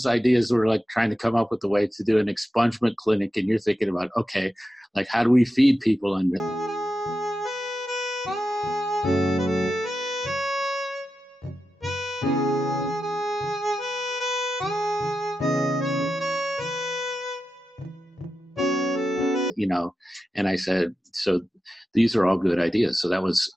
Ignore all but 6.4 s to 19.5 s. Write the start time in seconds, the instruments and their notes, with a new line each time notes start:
Already playing: harmonica G#4
6.48 steel-string acoustic guitar E3 B3
6.67 harmonica G#4
7.06 steel-string acoustic guitar E3 B3
7.47 harmonica B4
7.87 harmonica B4
8.25 steel-string acoustic guitar E3 B3, harmonica G#4
8.63 steel-string acoustic guitar E3 B3
9.03 steel-string acoustic guitar F#2 C#3 F#3 A3 C#4 F#4, harmonica A4
9.39 harmonica B4
9.47 harmonica A4
9.67 steel-string acoustic guitar C#3
9.86 harmonica B4
10.23 steel-string acoustic guitar F#2 C#3 F#3, harmonica C#5
11.42 steel-string acoustic guitar F#2 C#3 F#3
11.82 steel-string acoustic guitar F#2 C#3 F#3, harmonica B4
12.22 steel-string acoustic guitar C#3 E3 B3 C#4 G#4, harmonica G#4
12.83 steel-string acoustic guitar C#3 E3
13.02 harmonica G#4
13.40 steel-string acoustic guitar C#3 E3
13.81 harmonica B4
14.20 harmonica B4
14.60 steel-string acoustic guitar C#3 E3, harmonica G#4
15.00 steel-string acoustic guitar C#3 E3
15.40 steel-string acoustic guitar C#3 E3 B3 C#4 G#4, harmonica D#5
15.81 harmonica C#5
16.01 steel-string acoustic guitar C#3 E3
16.20 harmonica C#5
16.59 steel-string acoustic guitar C#3 E3, harmonica B4
17.78 steel-string acoustic guitar C#3 E3
18.18 steel-string acoustic guitar C#3 E3
18.57 steel-string acoustic guitar F#3 B3 C#4 F#4, harmonica C#5
18.96 harmonica A4
19.17 steel-string acoustic guitar B3 C#4 F#4
19.36 harmonica B4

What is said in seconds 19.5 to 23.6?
you know, and I said so. These are all good ideas. So that was